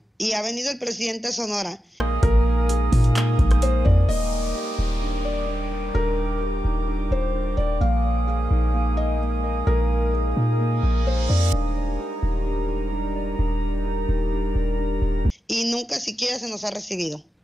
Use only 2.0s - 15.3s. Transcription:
2.00 2.19 A#1 loud
2.00 4.05 G#3 medium
2.00 2.22 A#3 medium
2.00 2.46 D#4 medium
2.00 4.05 D#4 medium
2.00 2.23 G#4 medium
2.00 3.39 A#4 medium
2.00 4.05 A#4 medium
2.00 4.05 F5 medium
2.00 4.05 G#5 medium
2.00 4.05 D#6 medium
2.00 cross-stick loud
2.23 2.90 A#1 loud
2.23 3.15 A#3 medium
2.23 2.67 A#4 loud
2.23 kick loud
2.23 closed hi-hat medium
2.69 4.09 G#4 medium
2.69 closed hi-hat medium
2.92 3.37 A#2 loud
2.92 4.09 D#4 medium
2.92 kick loud
2.92 closed hi-hat medium
2.92 open hi-hat medium
3.04 closed hi-hat medium
3.16 3.61 A#3 medium
3.16 clap loud
3.16 closed hi-hat medium
3.39 3.84 A#1 loud
3.39 kick loud
3.39 closed hi-hat soft
3.51 cross-stick medium
3.51 closed hi-hat medium
3.62 4.07 A#3 medium
3.62 3.85 C5 medium
3.62 closed hi-hat medium
3.85 4.08 F2 loud
3.85 4.09 A#4 medium
3.85 4.07 D5 medium
3.85 kick loud
4.09 4.54 D#1 loud
4.09 7.77 G3 medium
4.09 5.48 A#3 medium
4.09 5.93 D#4 medium
4.09 7.77 A#4 medium
4.09 4.52 D#5 loud
4.09 7.77 G5 medium
4.09 7.77 D6 medium
4.09 downlifter medium
4.55 5.72 G4 medium
4.78 5.91 D#1 loud
4.78 6.18 D#4 medium
5.02 5.47 D4 medium
5.25 5.47 D5 medium
5.49 5.93 D4 medium
5.72 7.11 D5 medium
5.95 6.62 D#1 loud
5.95 6.87 D4 medium
5.95 7.79 F4 medium
5.95 6.38 A#4 loud
6.41 7.81 G4 medium
6.65 7.09 D#1 loud
6.65 7.80 D#4 medium
6.88 7.34 D4 medium
7.11 7.56 D#1 loud
7.11 7.55 C5 medium
7.35 7.81 D4 medium
7.57 7.80 D#1 loud
7.57 7.79 D5 medium
7.57 7.81 D5 medium
7.81 8.48 A#1 loud
7.81 11.49 G#3 medium
7.81 8.73 A#3 medium
7.81 11.49 D#4 medium
7.81 11.49 A#4 medium
7.81 11.49 F5 medium
7.81 8.25 F5 medium
7.81 11.49 G#5 medium
7.81 11.49 D#6 medium
8.27 9.67 G#4 medium
8.51 9.63 A#1 loud
8.51 9.90 D#4 medium
8.74 9.20 A#3 medium
8.97 9.19 D#5 medium
9.21 9.66 A#3 medium
9.44 10.83 A#4 medium
9.67 10.34 A#1 loud
9.67 10.59 A#3 medium
9.67 10.11 A#4 medium
10.13 11.53 G#4 medium
10.37 10.81 A#2 loud
10.37 11.52 D#4 medium
10.60 11.05 A#3 medium
10.60 reverse cymbal medium
10.83 11.28 A#1 loud
11.06 11.53 A#3 medium
11.06 11.29 C5 medium
11.29 11.52 F2 loud
11.29 11.53 A#4 medium
11.29 11.51 D5 medium
11.53 11.98 D#1 loud
11.53 15.21 G3 medium
11.53 12.45 D4 medium
11.53 15.21 D#4 medium
11.53 15.21 G4 medium
11.53 15.21 A#4 medium
11.53 15.21 D5 medium
11.53 15.30 A#5 medium
11.99 13.39 G4 medium
12.22 13.35 D#1 loud
12.22 13.62 D#4 medium
12.46 12.92 D4 medium
12.93 13.38 D4 medium
13.16 14.55 D5 medium
13.39 14.06 D#1 loud
13.39 14.31 D4 medium
13.85 15.25 G4 medium
14.09 14.54 D#1 loud
14.09 15.24 D#4 medium
14.32 14.78 D4 medium
14.55 15.00 D#1 loud
14.79 15.25 D4 medium
15.02 15.24 D#1 loud
15.02 15.25 D5 medium
15.25 15.30 A#1 loud
15.25 15.30 G#3 medium
15.25 15.30 A#3 medium
15.25 15.30 D#4 medium
15.25 15.30 G#4 medium
15.25 15.30 A#4 medium
15.25 15.30 F5 medium

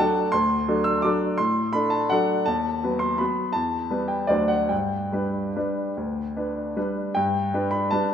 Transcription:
0.00 0.30 F#3 soft
0.00 0.31 D4 soft
0.00 0.31 A4 soft
0.00 0.33 A5 medium
0.32 0.67 D2 soft
0.32 0.85 C6 medium
0.68 1.01 F#3 soft
0.68 1.01 D4 soft
0.68 1.01 A4 soft
0.84 1.04 E6 medium
1.02 1.36 F#3 soft
1.02 1.36 D4 soft
1.02 1.36 A4 soft
1.02 1.39 D6 medium
1.38 1.73 A2 soft
1.38 1.74 C6 medium
1.73 2.07 D4 soft
1.73 2.08 A4 soft
1.73 1.92 B5 medium
1.90 2.10 A5 medium
2.10 2.44 F#3 soft
2.10 2.44 D4 soft
2.10 2.45 A4 soft
2.10 2.47 F#5 medium
2.46 2.82 D#2 soft
2.46 3.01 A5 medium
2.84 3.17 F#3 soft
2.84 3.17 B3 soft
2.84 3.17 B4 soft
2.99 3.19 C6 medium
3.18 3.52 F#3 soft
3.18 3.52 B3 soft
3.18 3.52 B4 soft
3.18 3.54 B5 medium
3.53 3.90 E2 soft
3.53 4.09 A5 medium
3.91 4.26 G3 soft
3.91 4.26 B3 soft
3.91 4.26 B4 soft
4.08 4.29 G5 soft
4.27 4.69 D2 soft
4.27 4.66 F#3 soft
4.27 4.67 D4 soft
4.27 4.67 C5 soft
4.27 4.49 D5 medium
4.48 4.70 F#5 medium
4.69 5.11 G2 soft
4.69 6.76 G5 soft
5.12 5.52 G3 soft
5.12 5.52 D4 soft
5.12 5.52 B4 soft
5.56 5.93 G3 soft
5.56 5.94 D4 soft
5.56 5.94 B4 soft
5.97 6.35 D2 soft
6.37 6.73 D4 soft
6.37 6.73 B4 soft
6.76 7.12 G3 soft
6.76 7.13 D4 soft
6.76 7.13 B4 soft
7.15 7.52 G2 soft
7.15 7.71 G5 medium
7.54 7.87 G3 soft
7.54 7.88 D4 soft
7.54 7.88 B4 soft
7.71 7.90 B5 medium
7.91 8.13 G3 soft
7.91 8.13 D4 soft
7.91 8.13 B4 soft
7.91 8.13 A5 medium

